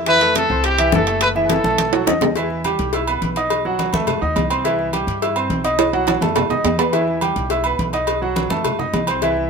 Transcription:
Already playing: upright bass F2
0.06 grand piano E3 E4 E5, trumpet B4, high bongo, high conga, high timbale
0.21 grand piano A3 A4 A5, high bongo, high conga, high timbale
0.35 trumpet A4, high bongo, high conga, high timbale
0.50 upright bass C2, grand piano C4 C5 C6, high conga
0.64 trumpet G4, high bongo, high conga, high timbale
0.78 grand piano E3 E4 E5, high bongo, high conga, high timbale
0.92 upright bass F#1, trumpet A4, high bongo, low bongo, high conga
1.07 grand piano A3 A4 A5, high bongo, high timbale
1.21 trumpet B4, high bongo, high conga, high timbale
1.35 grand piano E3 E4 E5, trumpet A4, high bongo, high conga
1.49 high bongo, high conga, high timbale
1.64 upright bass B1, grand piano A3 A4 A5, high conga
1.78 high conga, high timbale
1.93 grand piano F#3 F#4 F#5, high timbale
2.07 upright bass E2, grand piano D#4 D#5 D#6, low bongo, high timbale
2.21 low bongo, low conga, low timbale
2.36 grand piano E3 E4 E5, cowbell, high conga, low agogo
2.50 high conga
2.64 grand piano G3 G4 G5, cowbell, high conga, low agogo
2.79 upright bass B1, cowbell, high conga
2.93 grand piano E4 E5 E6, cowbell, high conga, low agogo
3.07 grand piano B3 B4 B5, high conga, low agogo
3.22 upright bass B1, cowbell, high conga
3.36 grand piano D#4 D#5 D#6, cowbell, high conga, low agogo
3.50 cowbell, high conga, low agogo
3.65 grand piano F#3 F#4 F#5, high conga
3.79 cowbell, high conga, low agogo
3.93 upright bass F#2, grand piano A3 A4 A5, high conga, low agogo
4.07 cowbell, high conga, low conga, low agogo
4.21 upright bass D#2, grand piano D#4 D#5 D#6, high conga
4.36 upright bass C2, cowbell, high conga, low timbale, low agogo
4.50 grand piano C4 C5 C6, cowbell, high conga, low agogo
4.64 grand piano E3 E4 E5, cowbell, high conga, low agogo
4.79 high conga
4.93 grand piano G3 G4 G5, cowbell, high conga, low agogo
5.07 upright bass G2, cowbell, high conga
5.22 grand piano E4 E5 E6, cowbell, high conga, low agogo
5.36 grand piano C4 C5 C6, high conga, low agogo
5.50 upright bass B1, cowbell, high conga
5.64 grand piano D#4 D#5 D#6, cowbell, high conga, low agogo
5.79 cowbell, high conga, high timbale, low agogo
5.93 grand piano F#3 F#4 F#5, high conga, high timbale
6.07 cowbell, high conga, high timbale, low agogo
6.21 upright bass F#2, grand piano A3 A4 A5, high conga, low timbale, low agogo
6.36 cowbell, high conga, low conga, low timbale, low agogo
6.50 upright bass F#2, grand piano D#4 D#5 D#6, high conga, low conga, low timbale
6.64 upright bass E2, cowbell, high conga, low timbale, low agogo
6.78 grand piano B3 B4 B5, cowbell, high conga, low timbale, low agogo
6.92 grand piano E3 E4 E5, cowbell, high conga, low agogo
7.08 high conga
7.21 grand piano G3 G4 G5, cowbell, high conga, low agogo
7.36 upright bass B1, cowbell, high conga
7.50 grand piano E4 E5 E6, cowbell, high conga, low agogo
7.64 grand piano B3 B4 B5, high conga, low agogo
7.79 upright bass B1, cowbell, high conga
7.93 grand piano D#4 D#5 D#6, cowbell, high conga, low agogo
8.07 cowbell, high conga, low agogo
8.22 grand piano F#3 F#4 F#5, high conga
8.36 cowbell, high conga, low agogo
8.50 upright bass F#2, grand piano A3 A4 A5, high conga, low agogo
8.65 cowbell, high conga, low conga, low agogo
8.79 grand piano D#4 D#5 D#6, high conga, low conga
8.93 upright bass C2, cowbell, high conga, low timbale, low agogo
9.07 grand piano C4 C5 C6, cowbell, high conga, low agogo
9.22 grand piano E3 E4 E5, cowbell, high conga, low agogo
9.37 high conga

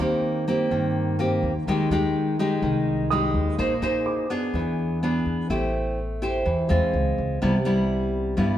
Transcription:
Already playing: nylon-string guitar D#3, grand piano C6 D6
0.00 upright bass D#2, nylon-string guitar A#3 C4 G4
0.48 nylon-string guitar A#3 C4 G4
0.71 upright bass G2, nylon-string guitar D#3
1.19 nylon-string guitar A#3 C4 G4
1.43 upright bass D#2
1.67 upright bass D#2, nylon-string guitar D#3 G#3 D#4 G4
1.90 upright bass D#2, nylon-string guitar G#3 D#4 G4
2.39 nylon-string guitar G#3 D#4 G4
2.62 upright bass C2, nylon-string guitar D#3
3.10 nylon-string guitar G#3 D#4 G4, grand piano D#6
3.34 upright bass D#2
3.58 upright bass A#1, nylon-string guitar A#3 D#4 G#4 C5
3.82 upright bass A#1, nylon-string guitar D#4 G#4 C5
4.06 grand piano D6
4.30 nylon-string guitar B3 D4 G#4
4.54 upright bass E2, nylon-string guitar E3
5.03 nylon-string guitar B3 D4 G#4
5.26 upright bass E2
5.50 upright bass A1, nylon-string guitar A3 E4 G4 C5
6.22 nylon-string guitar E4 G4 C5
6.46 upright bass E2, nylon-string guitar E3
6.69 upright bass E2, nylon-string guitar G#3 C4 F4
6.93 upright bass C#2
7.18 upright bass C#2
7.42 upright bass C2, nylon-string guitar C3 G3 B3 E4
7.65 nylon-string guitar G3 B3 E4
8.37 nylon-string guitar G2 G3 B3 E4, upright bass G2

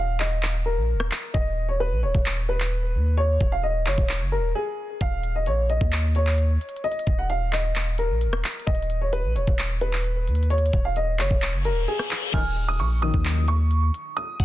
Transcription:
Already playing: 808-style bass D#1, grand piano F5
0.20 grand piano D#5, clap
0.43 clap
0.66 grand piano A#4
0.77 808-style bass A#1
0.94 808-style bass D#1
1.00 cross-stick
1.11 clap
1.34 808-style bass D#1, grand piano D#5, kick
1.69 grand piano C#5
1.80 grand piano B4
1.92 808-style bass A#1
2.03 808-style bass D#1, grand piano C#5
2.15 808-style bass D#1, kick
2.26 clap
2.49 grand piano B4
2.60 clap
2.95 808-style bass D#2
3.17 grand piano C#5
3.41 808-style bass D#1, kick
3.52 grand piano F5
3.63 grand piano D#5
3.86 808-style bass F#1, grand piano C#5, clap
3.98 808-style bass D#1, kick
4.09 clap
4.21 808-style bass F#1
4.32 grand piano A#4
4.38 808-style bass D#1
4.55 grand piano G#4
5.01 808-style bass D#1, grand piano F5, kick, closed hi-hat
5.23 closed hi-hat
5.36 grand piano D#5
5.46 808-style bass A#1, grand piano C#5, closed hi-hat
5.70 grand piano D#5, closed hi-hat
5.81 808-style bass D#2, kick
5.92 clap, closed hi-hat
6.15 grand piano C#5, closed hi-hat
6.27 clap
6.38 closed hi-hat
6.61 closed hi-hat
6.69 closed hi-hat
6.76 closed hi-hat
6.84 grand piano D#5, closed hi-hat
6.92 closed hi-hat
6.99 closed hi-hat
7.07 808-style bass D#1, kick, closed hi-hat
7.19 grand piano F#5
7.30 grand piano F5, closed hi-hat
7.52 grand piano D#5, clap, closed hi-hat
7.76 clap, closed hi-hat
7.98 grand piano A#4, closed hi-hat
8.10 808-style bass A#1
8.21 closed hi-hat
8.27 808-style bass D#1
8.33 cross-stick
8.44 clap, closed hi-hat
8.52 closed hi-hat
8.60 closed hi-hat
8.67 808-style bass D#1, grand piano D#5, kick, closed hi-hat
8.75 closed hi-hat
8.82 closed hi-hat
8.90 closed hi-hat
9.01 grand piano C#5
9.13 grand piano B4, closed hi-hat
9.24 808-style bass A#1
9.35 808-style bass D#1, grand piano C#5, closed hi-hat
9.47 808-style bass D#1, kick
9.59 clap, closed hi-hat
9.81 grand piano B4, closed hi-hat
9.93 clap
10.04 closed hi-hat
10.27 808-style bass D#2, closed hi-hat
10.35 closed hi-hat
10.43 closed hi-hat
10.50 grand piano C#5, closed hi-hat
10.58 closed hi-hat
10.66 closed hi-hat
10.73 808-style bass D#1, kick, closed hi-hat
10.85 grand piano F5
10.96 grand piano D#5, closed hi-hat
11.19 808-style bass F#1, grand piano C#5, clap, closed hi-hat
11.31 808-style bass D#1, kick
11.42 clap, closed hi-hat, reverse cymbal
11.53 808-style bass F#1
11.65 grand piano A#4, closed hi-hat
11.71 808-style bass D#1
11.88 grand piano G#4, closed hi-hat
11.99 cross-stick
12.11 clap, closed hi-hat, open hi-hat
12.16 closed hi-hat
12.22 closed hi-hat
12.28 closed hi-hat
12.34 808-style bass D#1, brass ensemble A#1 F#2 D#3, synth pluck G#5, grand piano F6, kick, closed hi-hat, crash
12.57 closed hi-hat
12.64 closed hi-hat
12.68 grand piano D#6, closed hi-hat
12.79 808-style bass A#1, grand piano C#6, closed hi-hat
13.02 brass ensemble A#1 F#2 D#3, grand piano D#6, closed hi-hat
13.14 808-style bass D#2, kick
13.25 clap, closed hi-hat
13.48 grand piano C#6, closed hi-hat
13.71 closed hi-hat
13.94 closed hi-hat
14.17 grand piano D#6, closed hi-hat
14.40 808-style bass D#1, synth pluck F#5, kick, closed hi-hat

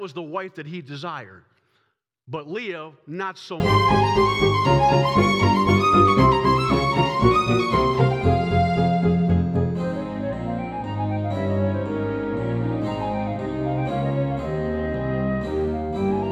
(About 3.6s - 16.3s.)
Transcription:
3.60 harpsichord G#3 G4 C5, violin section C6
3.64 double bass section G#1, cello section G#2, harpsichord G#2, viola section G4, flute C6, violin section C6
3.89 double bass section G#1, cello section G#2, harpsichord G#2, viola section G4, violin section G#5, flute G#5
4.03 violin section A#5, flute A#5
4.15 double bass section G#1, cello section G#2, harpsichord G#2, viola section G4, flute C6, violin section C6
4.28 flute C#6, violin section C#6
4.41 double bass section G#1, cello section G#2, harpsichord G#2, viola section G4
4.54 flute C6, violin section C6
4.62 double bass section C#2, cello section C#3, harpsichord G#3 F4 C#5, viola section F4, violin section A#5, flute A#5
4.67 harpsichord C#3, violin section A#5
4.79 violin section G#5, flute G#5
4.90 double bass section C#2, cello section C#3, harpsichord C#3, viola section F4, violin section A#5, flute A#5
5.03 violin section C6, flute C6
5.14 double bass section G1, cello section G2, harpsichord G2 F4 A#4, viola section F4, violin section C#6, flute C#6
5.41 double bass section G1, cello section G2, harpsichord G2, viola section F4, violin section A#5, flute A#5
5.55 violin section C6, flute C6
5.66 double bass section G1, cello section G2, harpsichord G2, viola section F4, violin section C#6, flute C#6
5.79 violin section D#6, flute D#6
5.93 double bass section G1, cello section G2, harpsichord G2, viola section F4
6.06 violin section C#6, flute C#6
6.16 double bass section C2, cello section C3, harpsichord C3 E4 A#4, viola section E4, violin section C6, flute C6
6.31 violin section A#5, flute A#5
6.42 double bass section C2, cello section C3, harpsichord C3, viola section E4, violin section C6, flute C6
6.57 violin section E6, flute E6
6.68 double bass section C#2, cello section C#3, harpsichord C#3 F4 G#4, viola section F4, violin section C#6, flute C#6
6.94 double bass section C#2, cello section C#3, harpsichord C#3, viola section F4, violin section A#5, flute A#5
7.07 violin section C6, flute C6
7.17 harpsichord A#3 F#4 A#4, violin section C#6
7.21 double bass section A#1, harpsichord A#2, cello section A#2, viola section F#4, flute C#6
7.33 violin section D#6, flute D#6
7.47 double bass section A#1, cello section A#2, harpsichord A#2, viola section F#4
7.59 violin section C#6, flute C#6
7.69 cello section C3, harpsichord A#3 E4 G4, viola section A#4, violin section C6, flute C6
7.73 double bass section C2, harpsichord C3
7.98 double bass section C2, cello section C3, harpsichord C3, viola section A#4, violin section F5, flute F5
8.11 violin section G5, flute G5
8.20 harpsichord G#3 F4 G#4, violin section F5
8.25 double bass section F1, cello section F2, harpsichord F2, viola section G#4, flute F5
8.51 double bass section F1, cello section F2, harpsichord F2, viola section G#4
8.77 double bass section F1, cello section F2, harpsichord F2, viola section G#4
9.03 double bass section F1, cello section F2, harpsichord F2, viola section G#4
9.29 double bass section F1, cello section F2, harpsichord F2, viola section G#4
9.55 double bass section F1, cello section F2, harpsichord F2, viola section G#4
9.75 harpsichord G#3 C4 D#4
9.80 double bass section G#1, cello section G#2, harpsichord G#2 G#4, viola section C4, violin section D#4 G#4, flute C5
9.95 flute C#5
10.07 flute D#5
10.20 flute C#5
10.32 double bass section A#1, cello section A#2, harpsichord A#2, violin section C4 D#4, flute D#5
10.45 flute F5
10.58 flute G5
10.71 flute G#5
10.84 double bass section G#1, cello section G#2, harpsichord G#2, viola section D#4, flute A#5
10.97 flute G#5
11.09 flute G5
11.23 flute F5
11.31 double bass section G1, cello section G2, harpsichord C#4 E4 A#4, viola section C#4, flute E5
11.35 harpsichord G2, violin section E4
11.48 flute D#5
11.60 flute C#5
11.74 flute C5
11.85 double bass section G#1, cello section G#2, harpsichord G#2, violin section D#4 G4, flute A#4
12.36 double bass section A#1, cello section A#2, harpsichord A#2, violin section C#4 G4, viola section C#4
12.62 viola section D#4
12.82 harpsichord G#3 C4 D#4
12.86 double bass section G#1, cello section G#2, harpsichord G#2 G#4, violin section C4 G#4, flute A#5
13.01 flute G#5
13.13 flute G5
13.26 flute F5
13.38 double bass section C2, cello section C3, harpsichord C3, violin section C4 G#4, viola section D#4, flute D#5
13.64 flute F5
13.77 flute G5
13.86 harpsichord A#3 C#4 F4, flute F5
13.90 cello section C#2, double bass section C#2, harpsichord C#2, violin section A#3 F4, viola section C#4
14.03 flute D#5
14.16 flute C#5
14.30 flute F5
14.37 harpsichord C4 G#4, violin section C4
14.42 cello section D#2, double bass section D#2, harpsichord D#2, viola section C4, violin section G#4, flute D#5
14.94 cello section C2, double bass section C2, harpsichord C2
15.41 harpsichord A#3 D#4 G4
15.46 double bass section D#2, cello section D#2, harpsichord D#2, viola section A#3, violin section D#4 G4
15.72 flute F5
15.93 harpsichord A#3 E4 G4, flute G5
15.97 double bass section G1, cello section G2, harpsichord G2, viola section A#3, violin section E4 G4
16.11 flute G#5
16.22 flute A#5

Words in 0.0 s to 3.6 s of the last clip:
was the wife that he desired. But Leah, not so